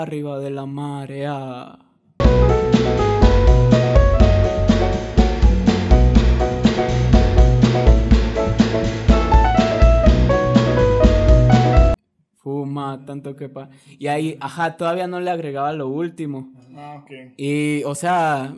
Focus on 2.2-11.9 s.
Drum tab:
HH |xxxxxxxx|xxxxxxxx|xxxxxxxx|xxxxxxxx|
SD |o-ooo-o-|o-o-o-o-|o-ooo-o-|o-ooo-o-|
BD |o---oo-o|o---oo-o|o---oo-o|o---oo-o|

HH |xxxxxxxx|
SD |o-o-o-o-|
BD |o---oo-o|